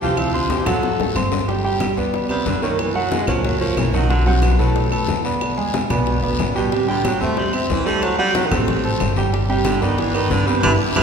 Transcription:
Already playing: upright bass D2, baritone saxophone E3, alto saxophone G4
0.01 grand piano F3 F4 F5, short guiro
0.17 baritone saxophone C3, alto saxophone E4, high bongo, high conga, long guiro, claves
0.33 baritone saxophone D3, grand piano C4 C5 C6, alto saxophone F4, high bongo, high conga
0.50 baritone saxophone E3, alto saxophone G4, high bongo, high conga, short guiro
0.66 upright bass D2, grand piano F#3 F#4 F#5, baritone saxophone F#3, alto saxophone A4, high bongo, high conga, low conga, short guiro, claves
0.83 high bongo, high conga, long guiro
0.99 upright bass A1, grand piano A3 A4 A5, low bongo, high conga
1.15 upright bass G1, grand piano C4 C5 C6, low bongo, high conga, short guiro, claves
1.32 low bongo, short guiro
1.48 grand piano G3 G4 G5, high bongo, high conga, long guiro
1.64 grand piano G3 G4 G5, high bongo, high conga
1.80 high bongo, high conga, short guiro, claves
1.97 upright bass D2, grand piano B3 B4 D5, high bongo, high conga, short guiro
2.14 high bongo, high conga, long guiro
2.29 baritone saxophone C3, grand piano B3 B4 D5, high bongo, high conga, claves
2.46 upright bass F#2, baritone saxophone D3, high bongo, low bongo, high conga, short guiro
2.62 baritone saxophone D#3, grand piano A#3 A#4 C#5, high conga, short guiro
2.79 baritone saxophone E3, high bongo, high conga, long guiro, claves
2.95 grand piano F#3 F#4 F#5, baritone saxophone F#3, high bongo, high conga
3.11 baritone saxophone G#3, high bongo, high conga, short guiro
3.27 upright bass C#2, baritone saxophone F3, grand piano A#3 A#4 C#5, high bongo, high conga, low conga, short guiro, claves
3.44 baritone saxophone F#3, high bongo, high conga, low conga, long guiro
3.60 baritone saxophone F3, grand piano A#3 A#4 C#5, high bongo, high conga
3.77 upright bass B1, baritone saxophone E3, high bongo, low bongo, high conga, short guiro, claves
3.93 baritone saxophone D#3, grand piano F#3 F#4 F#5, high conga, short guiro
4.09 baritone saxophone D3, grand piano F#3 F#4 F#5, high bongo, high conga, long guiro
4.26 baritone saxophone C3, grand piano F#3 F#4 F#5, high bongo, high conga
4.42 baritone saxophone B2, high bongo, high conga, short guiro, claves
4.58 baritone saxophone A2, upright bass B2, grand piano A3 A4 B4, high bongo, high conga, short guiro
4.75 high bongo, high conga, long guiro
4.92 grand piano A3 A4 B4, high bongo, high conga, claves
5.08 upright bass E2, high bongo, low bongo, high conga, short guiro
5.25 grand piano B3 B4 D5, high conga, short guiro
5.41 high bongo, high conga, long guiro, claves
5.57 grand piano G#3 G#4 G#5, high bongo, high conga
5.74 high bongo, high conga, short guiro
5.90 upright bass B1, grand piano B3 B4 D5, high bongo, high conga, low conga, short guiro, claves
6.06 baritone saxophone B2, high bongo, high conga, long guiro
6.23 upright bass B1, baritone saxophone D2, grand piano B3 B4 D5, high bongo, high conga
6.39 upright bass A1, baritone saxophone F#2, high bongo, low bongo, high conga, short guiro, claves
6.55 baritone saxophone B2, grand piano G3 G4 G5, short guiro
6.72 baritone saxophone C3, grand piano G3 G4 G5, high bongo, high conga, long guiro
6.88 baritone saxophone D3, grand piano G3 G4 G5, high bongo, high conga
7.05 baritone saxophone F#3, high bongo, high conga, short guiro, claves
7.21 upright bass E2, baritone saxophone A3, grand piano C4 C5 E5, high bongo, high conga, short guiro
7.37 baritone saxophone G3, high bongo, high conga, long guiro
7.53 baritone saxophone B2, grand piano C4 C5 E5, high bongo, high conga, claves
7.70 upright bass D2, baritone saxophone E3, high bongo, low bongo, high conga, short guiro
7.86 baritone saxophone G3, grand piano A3 A4 C5, high conga, short guiro
8.02 baritone saxophone F#3, high bongo, high conga, long guiro, claves
8.18 grand piano F#3 F#4 F#5, baritone saxophone G3, high bongo, high conga
8.35 baritone saxophone F#3, high bongo, high conga, short guiro
8.46 baritone saxophone D#3
8.51 upright bass A1, grand piano A3 A4 C5, high bongo, high conga, low conga, short guiro, claves
8.57 baritone saxophone C3
8.68 high bongo, high conga, low conga, long guiro
8.84 grand piano A3 A4 C5, high bongo, high conga
9.00 upright bass G1, high bongo, low bongo, high conga, short guiro, claves
9.16 grand piano G3 G4 G5, high conga, short guiro
9.32 grand piano G3 G4 G5, high bongo, high conga, long guiro
9.49 baritone saxophone C3, grand piano G3 G4 G5, high bongo, high conga
9.65 baritone saxophone D3, high bongo, high conga, short guiro, claves
9.81 upright bass G2, baritone saxophone D#3, grand piano B3 B4 D5, high bongo, high conga, short guiro
9.98 baritone saxophone E3, high bongo, high conga, long guiro
10.14 baritone saxophone D#3, grand piano B3 B4 D5, high bongo, high conga, claves
10.30 upright bass G2, baritone saxophone D3, high bongo, low bongo, high conga, short guiro
10.47 baritone saxophone C3, grand piano B3 B4 D5, high conga, short guiro
10.63 upright bass G1, baritone saxophone D3, grand piano E4 G4 B4, low bongo, high conga, long guiro, claves
10.96 upright bass G1, baritone saxophone D3, grand piano E4 G4 B4, low bongo, high conga, claves

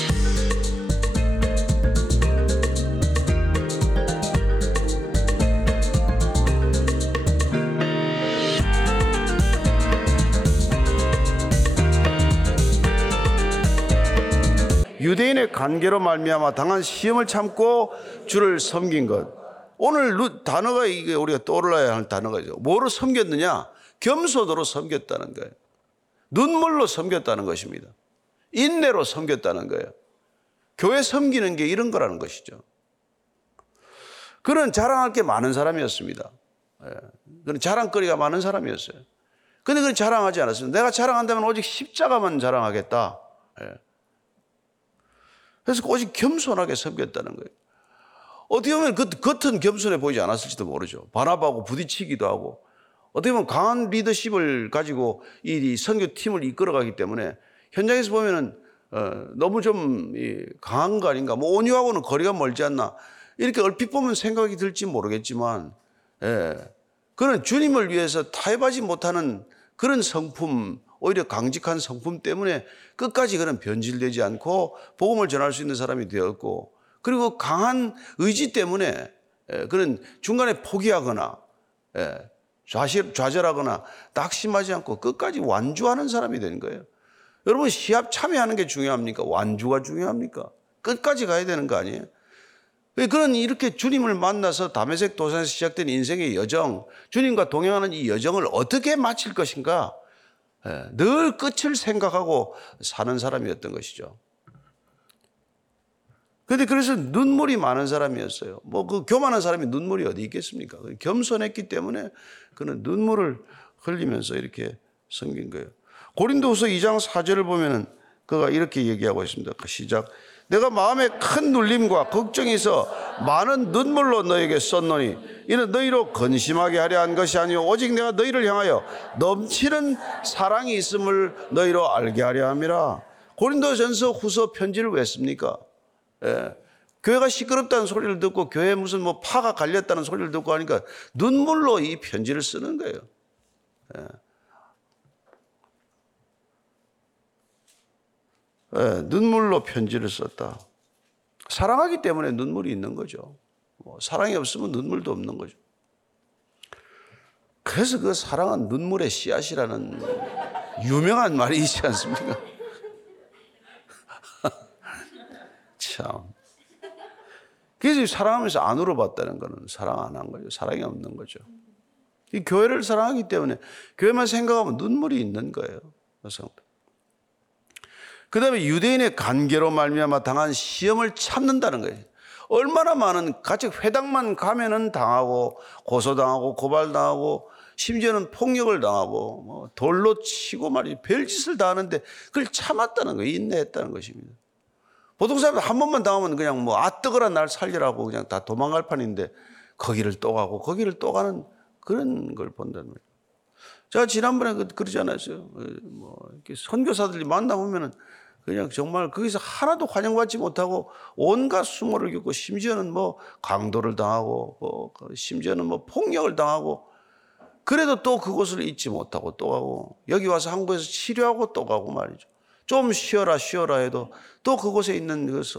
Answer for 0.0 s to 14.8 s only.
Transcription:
Already playing: synth keys D#3 A#3 F4 G4 A#4
0.09 log drum bass G1, synth keys G3 D4 A4 A#4, kick, cross-stick, crash, low conga, shaker
0.25 balafon G4 A#4
0.36 balafon A4 C5, high conga, shaker
0.51 cross-stick, shaker
0.63 shaker
0.89 log drum bass G1, balafon A#4 D5, high conga, low conga, shaker
1.03 cross-stick, shaker
1.15 log drum bass A1, synth keys A3 A4 C5 D#5, ambient pad D#4, balafon C5 D#5, kick, shaker
1.41 synth keys A3 A4 C5 D#5, balafon A4 C5, kick, cross-stick, high conga, shaker
1.57 shaker
1.69 kick, high conga, low conga, shaker
1.83 log drum bass A1, balafon A4 C5, high conga
1.96 balafon F4 A4, low conga, shaker
2.10 log drum bass A#1, high conga, shaker
2.21 log drum bass C2, synth keys C3 C4 G4 D#5, ambient pad G4, cross-stick, low conga, shaker
2.38 balafon G4 A#4
2.48 balafon A4 C5, high conga, shaker
2.63 cross-stick, shaker
2.76 shaker
3.02 log drum bass D2, balafon A#4 D5, high conga, low conga, shaker
3.16 cross-stick, shaker
3.27 log drum bass D#2, synth keys D#3 D#4 F4 G4, balafon A#4 D#5, kick, shaker
3.54 synth keys D#3 D#4 F4 A#4, balafon A4 C5, cross-stick, high conga, shaker
3.70 shaker
3.81 synth keys D5 A#5, kick, high conga, low conga, shaker
3.96 balafon A4 C5, synth keys A#4 G5, high conga
4.08 balafon G4 A#4, synth keys A4 F5, low conga, shaker
4.22 synth keys G4 D#5, high conga, shaker
4.33 log drum bass G1, synth keys G3 G4 A4 A#4, kick, cross-stick, low conga, shaker
4.50 balafon G4 A#4
4.61 balafon A4 C5, high conga, shaker
4.76 cross-stick, shaker
4.88 shaker
5.14 log drum bass G1, balafon A#4 D5, high conga, low conga, shaker
5.28 cross-stick, shaker
5.39 log drum bass A1, synth keys A3 A4 C5 D#5, ambient pad C4 D#4, balafon C5 D#5, kick, shaker
5.66 synth keys A3 A4 C5 D#5, balafon A4 C5, kick, cross-stick, high conga, shaker
5.82 shaker
5.94 synth keys F5 D6, kick, high conga, low conga, shaker
6.08 log drum bass A1, balafon A4 C5, synth keys D#5 C6, high conga
6.20 balafon F4 A4, synth keys G5, low conga, shaker
6.35 log drum bass A#1, synth keys C5 A5, high conga, shaker
6.45 log drum bass C2, synth keys C3 C4 G4 D#5, ambient pad G4, cross-stick, low conga, shaker
6.62 balafon G4 A#4
6.73 balafon A4 C5, high conga, shaker
6.88 cross-stick, shaker
7.01 shaker
7.15 cross-stick
7.26 log drum bass D2, balafon A#4 D5, high conga, low conga, shaker
7.40 cross-stick, shaker
7.52 synth keys D#3 A#3 F4 G4, balafon A#4 D#5, reverse cymbal
7.78 synth keys D#3 A#3 F4 A4, alto saxophone D#4, balafon A4 C5
8.22 balafon A4 C5
8.34 balafon G4 A#4
8.58 log drum bass G1, horn section D3 A#3 A4, synth keys G3 A#3 D4 A4, alto saxophone G4, kick, cross-stick, low conga, shaker
8.73 balafon G4 A#4, shaker
8.86 balafon A4 C5, alto saxophone A4, high conga, shaker
9.00 kick, cross-stick, shaker
9.13 alto saxophone G4, shaker
9.27 alto saxophone F4, shaker
9.39 log drum bass A1, alto saxophone G4, balafon A#4 D5, kick, open hi-hat, high conga, low conga, shaker
9.53 alto saxophone D#4, cross-stick, shaker
9.64 log drum bass A1, synth keys A3 A4 C5 D#5, horn section A3 D#4 C5, ambient pad C4 D#4, balafon C5 D#5, kick, shaker
9.80 shaker
9.91 synth keys A3 A4 C5 D#5, balafon A4 C5, cross-stick, high conga
10.06 log drum bass C2, shaker
10.19 log drum bass A1, high conga, low conga, shaker
10.33 balafon A4 C5, high conga, shaker
10.45 log drum bass D2, balafon F4 A4, kick, open hi-hat, low conga, shaker
10.59 high conga, shaker
10.70 log drum bass C2, synth keys C3 C4 G4 D#5, horn section G3 D#4 C5, ambient pad G4, kick, cross-stick, low conga, shaker
10.86 balafon G4 A#4, shaker
10.98 balafon A4 C5, high conga, shaker
11.13 kick, cross-stick, shaker
11.25 shaker
11.39 shaker
11.51 log drum bass C2, balafon A#4 D5, kick, open hi-hat, high conga, low conga, shaker
11.65 cross-stick, shaker
11.77 log drum bass D#2, synth keys D#3 D#4 F4 G4, horn section G3 F4 A#4, balafon A#4 D#5, shaker
11.92 shaker
12.03 synth keys D#3 D#4 F4 A#4, alto saxophone D#4, balafon A4 C5, cross-stick, high conga
12.19 log drum bass D2, shaker
12.31 log drum bass D#2, kick, high conga, low conga, shaker
12.45 balafon A4 C5, high conga, shaker
12.57 log drum bass A#1, balafon G4 A#4, open hi-hat, low conga, shaker
12.72 high conga, shaker
12.83 log drum bass G1, synth keys G3 G4 A4 A#4, horn section A#3 A4 D5, alto saxophone G4, kick, cross-stick, low conga, shaker
12.98 balafon G4 A#4, shaker
13.10 alto saxophone A4, balafon A4 C5, high conga, shaker
13.25 kick, cross-stick, shaker
13.38 alto saxophone G4, shaker
13.52 shaker
13.64 log drum bass A1, alto saxophone D#4, balafon A#4 D5, kick, open hi-hat, high conga, low conga, shaker
13.77 cross-stick, shaker
13.89 log drum bass A1, synth keys A3 A4 C5 D#5, horn section A3 D#4 D5, ambient pad C4 D#4, balafon C5 D#5, kick, shaker
14.05 shaker
14.15 synth keys A3 D#4 A4 C5, balafon A4 C5, cross-stick, high conga
14.31 log drum bass C2, shaker
14.43 log drum bass A1, high conga, low conga, shaker
14.57 balafon A4 C5, high conga, shaker
14.70 log drum bass D2, balafon F4 A4, kick, open hi-hat, low conga, shaker

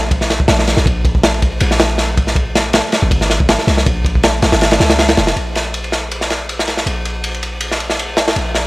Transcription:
Already playing: 808-style bass A#1
0.11 kick, ride
0.21 snare
0.30 snare, ride
0.40 kick
0.48 808-style bass A#1, snare, ride
0.59 snare
0.67 snare, ride
0.77 808-style bass A#1, snare
0.86 808-style bass A#1, kick, ride
1.05 kick, ride
1.15 kick
1.23 snare, ride
1.34 ride
1.42 kick, ride
1.60 808-style bass A#1, ride
1.71 snare
1.80 snare, ride
1.89 ride
1.98 snare, ride
2.17 kick, ride
2.27 snare
2.36 kick, ride
2.55 snare, ride
2.73 snare, ride
2.83 ride
2.92 snare, ride
3.02 808-style bass G#1
3.11 kick, ride
3.21 snare
3.30 snare, ride
3.40 kick
3.49 snare, ride
3.58 snare
3.67 808-style bass C2, snare, ride
3.77 snare
3.86 808-style bass A#1, kick, ride
4.05 kick, ride
4.15 kick
4.23 snare, ride
4.34 ride
4.42 808-style bass A#1, snare, ride
4.52 808-style bass G#1, snare, ride
4.61 snare, ride
4.71 snare, ride
4.80 808-style bass C#2, snare, ride
4.90 snare, ride
4.99 snare, ride
5.09 snare, ride
5.17 808-style bass F1, snare, ride
5.27 snare, ride
5.36 808-style bass A#1, ride
5.55 snare, ride
5.74 ride
5.84 ride
5.92 snare, ride
6.11 ride
6.21 snare
6.30 snare, ride
6.49 ride
6.59 snare
6.68 snare, ride
6.77 snare
6.86 808-style bass A#1, ride
7.05 ride
7.24 ride
7.34 ride
7.43 ride
7.61 ride
7.71 snare
7.80 ride
7.90 snare
7.99 ride
8.17 snare, ride
8.28 snare, ride
8.36 808-style bass A#1, ride
8.55 snare, ride

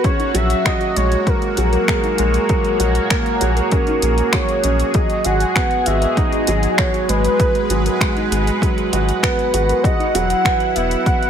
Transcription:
Already playing: analog synth pad F#4 F#5 A#5
0.04 analog synth pad A#3, felt piano C#4, synth arpeggio sound G#4, soft synth lead C#5, kick, closed hi-hat
0.19 synth arpeggio sound D#4, closed hi-hat
0.34 sub bass A#1, felt piano F#3, synth arpeggio sound G#4, soft synth lead E5, closed hi-hat
0.50 closed hi-hat
0.65 felt piano F#4, synth arpeggio sound G#4, soft synth lead D#5, finger snap, kick, closed hi-hat
0.81 closed hi-hat
0.96 sub bass A#1, felt piano G#3, soft synth lead C#5, synth arpeggio sound D#5, closed hi-hat
1.12 analog synth pad C#5, closed hi-hat
1.27 felt piano A#4, soft synth lead A#4, kick, closed hi-hat
1.35 analog synth pad G#4
1.42 closed hi-hat
1.57 sub bass A#1, felt piano F#3, synth arpeggio sound G#4, closed hi-hat
1.72 synth arpeggio sound A#4, closed hi-hat
1.88 felt piano G#3, synth arpeggio sound G#4, finger snap, kick, closed hi-hat
2.03 synth arpeggio sound D#4, closed hi-hat
2.18 sub bass A#1, felt piano G#3, synth arpeggio sound G#4, closed hi-hat
2.34 closed hi-hat
2.49 felt piano F#3, synth arpeggio sound G#4, kick, closed hi-hat
2.65 closed hi-hat
2.80 sub bass A#1, felt piano F#4, synth arpeggio sound D#5, closed hi-hat
2.95 closed hi-hat
3.10 felt piano A#3, finger snap, kick, closed hi-hat
3.26 closed hi-hat
3.41 sub bass A#1, felt piano F#4, synth arpeggio sound G#4, closed hi-hat
3.56 synth arpeggio sound A#4, closed hi-hat
3.71 felt piano C#4, synth arpeggio sound G#4, kick, closed hi-hat
3.87 synth arpeggio sound D#4, closed hi-hat
4.02 sub bass A#1, felt piano A#3, synth arpeggio sound G#4, closed hi-hat
4.18 closed hi-hat
4.33 felt piano F#3, synth arpeggio sound G#4, soft synth lead C#5, finger snap, kick, closed hi-hat
4.49 closed hi-hat
4.64 sub bass A#1, felt piano C#4, synth arpeggio sound D#5, closed hi-hat
4.80 closed hi-hat
4.94 felt piano F#3, analog synth pad G#3, synth arpeggio sound G#4, soft synth lead D#5, kick, closed hi-hat
5.10 closed hi-hat
5.25 sub bass G#1, felt piano F#4, synth arpeggio sound D#5, soft synth lead F#5, closed hi-hat
5.40 closed hi-hat
5.56 felt piano B3, finger snap, kick, closed hi-hat
5.71 closed hi-hat
5.86 sub bass G#1, felt piano F#4, synth arpeggio sound G#4, soft synth lead E5, closed hi-hat
6.01 synth arpeggio sound A#4, closed hi-hat
6.17 felt piano D#4, synth arpeggio sound G#4, soft synth lead D#5, kick, closed hi-hat
6.32 synth arpeggio sound D#4, closed hi-hat
6.47 sub bass G#1, felt piano F#3, synth arpeggio sound G#4, closed hi-hat
6.63 closed hi-hat
6.72 analog synth pad B4
6.77 felt piano F#4, synth arpeggio sound G#4, soft synth lead C#5, finger snap, kick, closed hi-hat
6.94 closed hi-hat
7.08 sub bass G#1, felt piano G#3, soft synth lead B4, synth arpeggio sound D#5, closed hi-hat
7.16 analog synth pad F#5
7.24 closed hi-hat
7.39 felt piano B4, kick, closed hi-hat
7.55 closed hi-hat
7.70 sub bass G#1, felt piano F#3, synth arpeggio sound G#4, closed hi-hat
7.86 synth arpeggio sound A#4, closed hi-hat
8.01 felt piano G#3, synth arpeggio sound G#4, finger snap, kick, closed hi-hat
8.16 synth arpeggio sound D#4, closed hi-hat
8.31 sub bass G#1, felt piano G#3, synth arpeggio sound G#4, closed hi-hat
8.47 closed hi-hat
8.62 felt piano F#3, synth arpeggio sound G#4, kick, closed hi-hat
8.78 closed hi-hat
8.92 sub bass G#1, felt piano F#4, synth arpeggio sound D#5, closed hi-hat
9.09 closed hi-hat
9.22 felt piano B3, soft synth lead B4, finger snap, kick, closed hi-hat
9.39 closed hi-hat
9.53 sub bass G#1, felt piano F#4, synth arpeggio sound G#4, closed hi-hat
9.69 synth arpeggio sound A#4, closed hi-hat
9.83 analog synth pad E4, felt piano F#4, synth arpeggio sound G#4, soft synth lead D#5, kick, closed hi-hat
9.99 synth arpeggio sound D#4, closed hi-hat
10.14 sub bass E1, felt piano F#3, synth arpeggio sound G#4, soft synth lead F#5, closed hi-hat
10.30 closed hi-hat
10.45 synth arpeggio sound G#4, felt piano B4, finger snap, kick, closed hi-hat
10.60 closed hi-hat
10.75 sub bass E1, felt piano B3, synth arpeggio sound D#5, soft synth lead E5, closed hi-hat
10.91 closed hi-hat
11.06 soft synth lead F#5, felt piano F#5, kick, closed hi-hat
11.23 closed hi-hat

